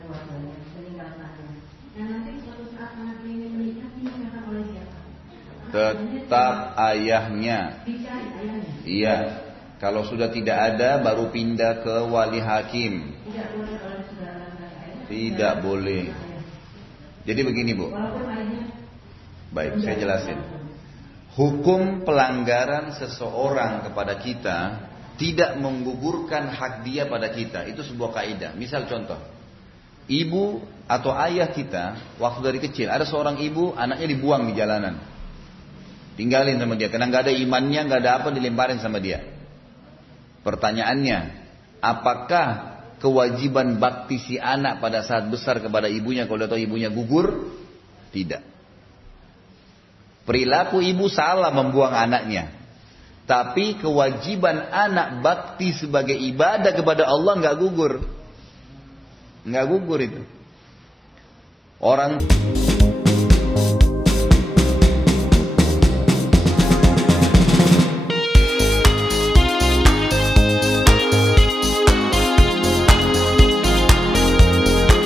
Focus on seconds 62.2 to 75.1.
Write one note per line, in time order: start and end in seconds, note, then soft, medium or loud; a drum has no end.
62.20 66.29 D#4 medium
62.30 62.51 G#2 medium
62.30 64.30 G#3 medium
62.30 64.30 C4 medium
62.30 66.29 G4 medium
62.30 67.81 C5 medium
62.30 kick loud
62.30 snare medium
62.30 closed hi-hat medium
62.55 62.76 G#1 medium
62.55 open hi-hat loud
62.67 snare medium
62.67 closed hi-hat medium
62.80 62.91 G#2 loud
62.80 kick loud
62.80 closed hi-hat medium
63.05 63.26 G#2 medium
63.05 snare medium
63.05 open hi-hat medium
63.18 closed hi-hat medium
63.30 63.51 G#1 loud
63.30 kick loud
63.30 snare medium
63.30 closed hi-hat medium
63.56 63.77 G#2 loud
63.56 open hi-hat loud
63.68 closed hi-hat medium
63.81 64.02 G#1 medium
63.81 kick loud
63.81 closed hi-hat medium
64.06 64.27 G#1 medium
64.06 snare medium
64.06 open hi-hat loud
64.20 closed hi-hat medium
64.31 64.42 C2 loud
64.31 kick loud
64.31 snare medium
64.31 closed hi-hat medium
64.56 64.77 C2 loud
64.56 snare medium
64.56 open hi-hat loud
64.69 closed hi-hat medium
64.82 65.03 C2 loud
64.82 kick loud
64.82 snare medium
64.82 closed hi-hat medium
65.07 65.28 C2 medium
65.07 snare medium
65.07 open hi-hat medium
65.20 closed hi-hat medium
65.32 65.43 D#2 medium
65.32 kick loud
65.32 snare medium
65.32 closed hi-hat medium
65.57 65.78 D#2 medium
65.57 snare medium
65.57 open hi-hat loud
65.70 closed hi-hat medium
65.82 66.03 C2 loud
65.82 kick loud
65.82 snare medium
65.82 closed hi-hat medium
66.08 66.29 C2 medium
66.08 snare medium
66.08 open hi-hat loud
66.20 closed hi-hat medium
66.33 66.54 F2 medium
66.33 67.83 F4 medium
66.33 67.83 G#4 medium
66.33 kick loud
66.33 snare loud
66.33 closed hi-hat medium
66.46 snare medium
66.57 66.79 F1 medium
66.57 snare medium
66.57 open hi-hat loud
66.71 snare medium
66.71 closed hi-hat medium
66.83 66.94 F2 loud
66.83 kick loud
66.83 snare loud
66.83 closed hi-hat medium
66.97 snare medium
67.09 67.30 F2 medium
67.09 snare loud
67.09 open hi-hat medium
67.21 snare medium
67.21 closed hi-hat medium
67.34 67.55 F1 loud
67.34 kick loud
67.34 snare loud
67.34 closed hi-hat medium
67.40 snare loud
67.47 snare medium
67.53 snare medium
67.59 67.80 F2 loud
67.59 snare loud
67.59 open hi-hat loud
67.66 snare medium
67.71 snare medium
67.71 closed hi-hat medium
67.79 snare medium
68.10 68.88 A#4 loud
68.35 68.45 G#1 loud
68.35 75.06 C4 medium
68.35 72.34 D#4 medium
68.35 75.06 G#4 medium
68.35 kick loud
68.35 closed hi-hat loud
68.35 crash loud
68.35 tambourine soft
68.47 closed hi-hat medium
68.47 tambourine soft
68.59 68.81 G#1 loud
68.59 open hi-hat loud
68.59 tambourine medium
68.73 closed hi-hat medium
68.73 tambourine soft
68.85 69.06 G#1 loud
68.85 69.36 G#4 loud
68.85 kick loud
68.85 clap loud
68.85 closed hi-hat loud
68.85 tambourine soft
68.98 closed hi-hat medium
68.98 tambourine soft
69.10 69.31 G#1 medium
69.10 open hi-hat loud
69.10 tambourine medium
69.23 closed hi-hat medium
69.23 tambourine soft
69.35 69.46 C2 loud
69.35 69.88 F4 loud
69.35 kick loud
69.35 closed hi-hat loud
69.35 tambourine soft
69.49 closed hi-hat medium
69.49 tambourine soft
69.60 69.82 C2 medium
69.60 open hi-hat loud
69.60 tambourine medium
69.73 closed hi-hat medium
69.73 tambourine soft
69.85 70.06 G#1 loud
69.85 70.10 D#4 loud
69.85 kick loud
69.85 clap loud
69.85 closed hi-hat loud
69.85 tambourine soft
69.99 tambourine soft
70.11 70.32 G#1 medium
70.11 70.87 C5 loud
70.11 open hi-hat loud
70.11 tambourine medium
70.24 closed hi-hat medium
70.24 tambourine soft
70.36 70.57 G#2 medium
70.36 kick loud
70.36 closed hi-hat loud
70.36 tambourine soft
70.49 closed hi-hat medium
70.49 tambourine soft
70.62 70.83 G#1 medium
70.62 open hi-hat loud
70.62 tambourine medium
70.74 closed hi-hat medium
70.74 tambourine soft
70.87 70.97 G#2 loud
70.87 71.39 A#4 loud
70.87 kick loud
70.87 clap loud
70.87 closed hi-hat loud
70.87 tambourine soft
70.99 closed hi-hat medium
70.99 tambourine soft
71.12 71.33 G#2 medium
71.12 open hi-hat loud
71.12 tambourine medium
71.24 closed hi-hat medium
71.24 tambourine soft
71.37 71.48 G#1 medium
71.37 71.84 G#4 loud
71.37 kick loud
71.37 closed hi-hat medium
71.37 tambourine soft
71.50 closed hi-hat medium
71.50 tambourine soft
71.62 71.73 G#1 medium
71.62 open hi-hat loud
71.62 tambourine medium
71.75 closed hi-hat medium
71.75 tambourine soft
71.87 72.09 G#2 medium
71.87 72.12 F#4 loud
71.87 kick loud
71.87 clap loud
71.87 closed hi-hat loud
71.87 tambourine soft
72.01 tambourine soft
72.12 72.24 G#1 medium
72.12 72.88 F4 loud
72.12 open hi-hat loud
72.12 tambourine medium
72.26 closed hi-hat medium
72.26 tambourine soft
72.38 72.49 F1 loud
72.38 75.06 F3 medium
72.38 75.06 G#3 medium
72.38 75.06 D#4 medium
72.38 kick loud
72.38 closed hi-hat loud
72.38 tambourine soft
72.51 closed hi-hat medium
72.51 tambourine soft
72.63 72.84 F1 loud
72.63 open hi-hat loud
72.63 tambourine medium
72.75 closed hi-hat medium
72.75 tambourine soft
72.88 73.09 F1 loud
72.88 73.38 G#4 loud
72.88 kick loud
72.88 clap loud
72.88 closed hi-hat loud
72.88 tambourine soft
73.01 closed hi-hat medium
73.01 tambourine soft
73.14 73.35 F1 medium
73.14 open hi-hat medium
73.14 tambourine medium
73.26 closed hi-hat medium
73.26 tambourine soft
73.38 73.49 G#1 loud
73.38 73.64 G#4 loud
73.38 kick loud
73.38 closed hi-hat loud
73.38 tambourine soft
73.51 closed hi-hat medium
73.51 tambourine soft
73.64 73.85 G#1 medium
73.64 74.14 F4 loud
73.64 open hi-hat loud
73.64 tambourine medium
73.76 closed hi-hat medium
73.76 tambourine soft
73.89 74.10 F1 loud
73.89 kick loud
73.89 clap loud
73.89 closed hi-hat medium
73.89 tambourine soft
74.02 tambourine soft
74.15 74.36 F1 medium
74.15 74.90 A#4 loud
74.15 open hi-hat loud
74.15 tambourine medium
74.28 closed hi-hat medium
74.28 tambourine soft
74.39 74.60 F2 medium
74.39 kick loud
74.39 closed hi-hat medium
74.39 tambourine soft
74.53 closed hi-hat medium
74.53 tambourine soft
74.65 74.86 F1 medium
74.65 open hi-hat loud
74.65 tambourine medium
74.77 closed hi-hat medium
74.77 tambourine soft
74.89 75.00 F2 loud
74.89 75.06 G#4 medium
74.89 kick loud
74.89 clap loud
74.89 closed hi-hat loud
74.89 tambourine soft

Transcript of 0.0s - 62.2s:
keluarganya, meninggalkannya, dan nanti suatu saat anak ini menikah dinikahkan oleh siapa? Tetap ayahnya. Dicari ayahnya. Iya. Kalau sudah tidak ada, baru pindah ke wali hakim. Tidak boleh oleh saudara Tidak boleh. Jadi begini bu. Baik, saya jelasin. Hukum pelanggaran seseorang kepada kita tidak menggugurkan hak dia pada kita. Itu sebuah kaidah. Misal contoh, ibu atau ayah kita waktu dari kecil ada seorang ibu anaknya dibuang di jalanan, tinggalin sama dia karena nggak ada imannya, nggak ada apa dilemparin sama dia. Pertanyaannya, apakah kewajiban bakti si anak pada saat besar kepada ibunya kalau tahu ibunya gugur? Tidak. Perilaku ibu salah membuang anaknya. Tapi kewajiban anak bakti sebagai ibadah kepada Allah nggak gugur. Nggak gugur itu. Orang